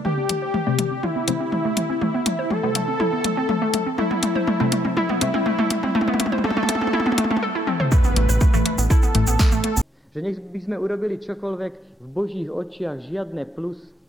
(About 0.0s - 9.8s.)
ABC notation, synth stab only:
X:1
M:4/4
L:1/16
Q:1/4=122
K:C
V:1 name="Synth stab" clef=bass
z4 z [C,G,C]4- [C,G,C] [C,G,C] z4 z | z4 z [C,G,C]8- [C,G,C]3- | [C,G,C]4- [C,G,C] [C,G,C]4- [C,G,C] [C,G,C] z4 z | z16 |
z4 z [A,,E,A,]4- [A,,E,A,] [A,,E,A,] z4 z |]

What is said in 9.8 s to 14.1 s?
že nech by sme urobili čokoľvek, v Božích očiach žiadne plus